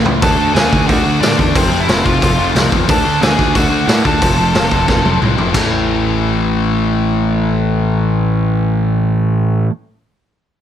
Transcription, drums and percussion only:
0.06 floor tom
0.22 kick, open hi-hat
0.56 snare, open hi-hat
0.73 kick
0.89 kick, open hi-hat
1.23 snare, open hi-hat
1.39 kick
1.55 kick, open hi-hat
1.89 snare, open hi-hat
2.06 kick
2.22 kick, open hi-hat
2.56 snare, open hi-hat
2.72 kick
2.89 kick, open hi-hat
3.22 snare, open hi-hat
3.39 kick
3.55 kick, open hi-hat
3.88 snare, open hi-hat
4.05 kick
4.22 kick, open hi-hat
4.55 snare, open hi-hat
4.71 kick
4.88 kick, snare
5.05 high tom
5.22 mid tom
5.38 floor tom
5.54 kick, crash

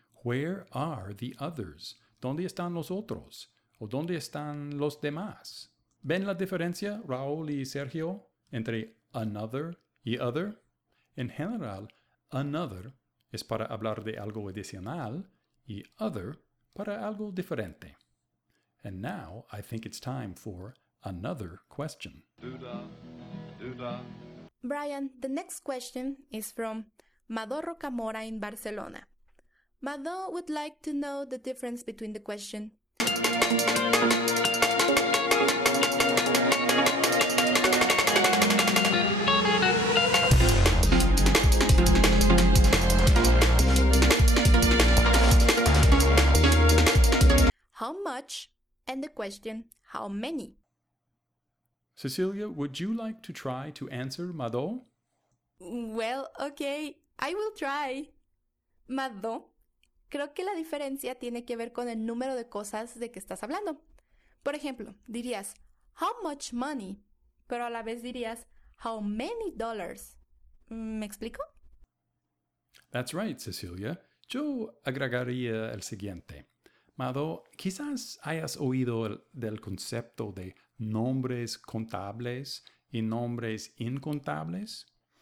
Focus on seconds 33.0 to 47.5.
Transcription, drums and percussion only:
33.07 kick, closed hi-hat
33.16 tambourine
33.24 snare, closed hi-hat, tambourine
33.33 closed hi-hat
33.42 kick, snare, closed hi-hat
33.50 closed hi-hat
33.59 closed hi-hat, tambourine
33.68 snare
33.76 kick, closed hi-hat
33.93 snare, closed hi-hat, tambourine
34.11 kick, snare, closed hi-hat
34.28 closed hi-hat, tambourine
34.36 closed hi-hat, tambourine
34.45 kick, closed hi-hat
34.54 tambourine
34.62 snare, closed hi-hat, tambourine
34.71 closed hi-hat
34.79 kick, snare, closed hi-hat
34.88 closed hi-hat
34.97 snare, closed hi-hat, tambourine
35.14 kick, snare, closed hi-hat
35.31 snare, closed hi-hat, tambourine
35.48 kick, snare, closed hi-hat
35.66 snare, closed hi-hat, tambourine
35.74 closed hi-hat, tambourine
35.83 kick, snare, closed hi-hat
35.92 tambourine
36.00 snare, closed hi-hat, tambourine
36.09 closed hi-hat
36.17 kick, snare, closed hi-hat
36.26 closed hi-hat
36.35 snare, closed hi-hat, tambourine
36.52 kick, snare, closed hi-hat
36.69 snare, closed hi-hat, tambourine
36.86 kick, snare, closed hi-hat
37.04 snare, closed hi-hat, tambourine
37.12 closed hi-hat, tambourine
37.21 kick, snare, closed hi-hat
37.30 tambourine
37.38 snare, closed hi-hat, tambourine
37.47 closed hi-hat
37.55 kick, snare, closed hi-hat
37.64 snare, closed hi-hat
37.73 snare, closed hi-hat, tambourine
37.81 snare
37.90 kick, snare, closed hi-hat
37.99 snare
38.07 snare, closed hi-hat, tambourine
38.16 snare
38.24 kick, snare, closed hi-hat
38.33 snare
38.42 snare, closed hi-hat, tambourine
38.50 snare, closed hi-hat, tambourine
38.59 kick, snare, closed hi-hat
38.68 snare, tambourine
38.76 snare, closed hi-hat, tambourine
38.85 snare, closed hi-hat
40.14 snare
40.23 mid tom
40.31 kick, closed hi-hat, crash
40.40 snare, closed hi-hat
40.48 closed hi-hat, tambourine
40.66 snare, closed hi-hat
40.83 closed hi-hat, open hi-hat, tambourine
40.92 snare
41.00 closed hi-hat
41.17 closed hi-hat, tambourine
41.26 snare, closed hi-hat, tambourine
41.35 snare, closed hi-hat
41.43 kick, tambourine
41.52 closed hi-hat, tambourine
41.61 snare, closed hi-hat
41.69 kick, closed hi-hat
41.78 closed hi-hat
41.86 kick, closed hi-hat, tambourine
41.95 snare
42.03 snare, closed hi-hat
42.12 snare
42.21 closed hi-hat, tambourine
42.38 snare, closed hi-hat
42.55 kick, closed hi-hat, tambourine
42.64 snare, closed hi-hat, tambourine
42.73 snare, closed hi-hat
42.81 tambourine
42.90 closed hi-hat, tambourine
42.99 snare, closed hi-hat
43.07 kick, closed hi-hat
43.16 snare, closed hi-hat
43.24 closed hi-hat, tambourine
43.41 snare, closed hi-hat
43.59 closed hi-hat, open hi-hat, tambourine
43.67 snare
43.76 closed hi-hat
43.93 closed hi-hat, tambourine
44.02 snare, closed hi-hat, tambourine
44.10 snare, closed hi-hat
44.19 kick, tambourine
44.28 closed hi-hat, tambourine
44.36 snare, closed hi-hat
44.45 kick, closed hi-hat
44.54 closed hi-hat
44.62 kick, closed hi-hat, tambourine
44.71 snare
44.80 snare, closed hi-hat
44.88 snare
44.97 closed hi-hat, tambourine
45.13 snare, closed hi-hat
45.18 snare, closed hi-hat
45.23 snare, closed hi-hat
45.27 snare, closed hi-hat
45.31 kick, closed hi-hat, tambourine
45.40 snare, closed hi-hat, tambourine
45.48 snare, closed hi-hat
45.57 tambourine
45.66 snare, closed hi-hat, tambourine
45.74 snare, closed hi-hat
45.83 kick, closed hi-hat
45.92 snare, closed hi-hat
46.00 closed hi-hat, tambourine
46.17 snare, closed hi-hat
46.35 closed hi-hat, open hi-hat, tambourine
46.44 snare
46.52 closed hi-hat
46.69 closed hi-hat, tambourine
46.78 snare, closed hi-hat, tambourine
46.87 snare, closed hi-hat
46.95 kick, tambourine
47.04 closed hi-hat, tambourine
47.12 snare, closed hi-hat
47.21 kick, closed hi-hat
47.30 closed hi-hat
47.38 kick, closed hi-hat, tambourine
47.47 snare

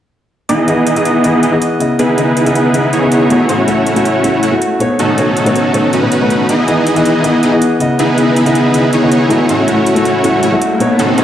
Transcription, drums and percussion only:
0.49 closed hi-hat
0.68 closed hi-hat
0.87 closed hi-hat
0.96 closed hi-hat
1.05 closed hi-hat
1.24 closed hi-hat
1.43 closed hi-hat
1.62 closed hi-hat
1.80 closed hi-hat
1.99 closed hi-hat
2.18 closed hi-hat
2.37 closed hi-hat
2.46 closed hi-hat
2.55 closed hi-hat
2.74 closed hi-hat
2.93 closed hi-hat
3.12 closed hi-hat
3.30 closed hi-hat
3.49 closed hi-hat
3.68 closed hi-hat
3.87 closed hi-hat
3.96 closed hi-hat
4.05 closed hi-hat
4.24 closed hi-hat
4.43 closed hi-hat
4.62 closed hi-hat
4.80 closed hi-hat
4.99 closed hi-hat
5.18 closed hi-hat
5.37 closed hi-hat
5.46 closed hi-hat
5.56 closed hi-hat
5.74 closed hi-hat
5.93 closed hi-hat
6.12 closed hi-hat
6.30 closed hi-hat
6.49 closed hi-hat
6.68 closed hi-hat
6.87 closed hi-hat
6.96 closed hi-hat
7.05 closed hi-hat
7.24 closed hi-hat
7.43 closed hi-hat
7.62 closed hi-hat
7.80 closed hi-hat
7.99 closed hi-hat
8.18 closed hi-hat
8.36 closed hi-hat
8.46 closed hi-hat
8.55 closed hi-hat
8.74 closed hi-hat
8.93 closed hi-hat
9.12 closed hi-hat
9.30 closed hi-hat
9.49 closed hi-hat
9.68 closed hi-hat
9.87 closed hi-hat
9.96 closed hi-hat
10.05 closed hi-hat
10.24 closed hi-hat
10.43 closed hi-hat
10.62 closed hi-hat
10.80 closed hi-hat
10.99 closed hi-hat
11.18 closed hi-hat

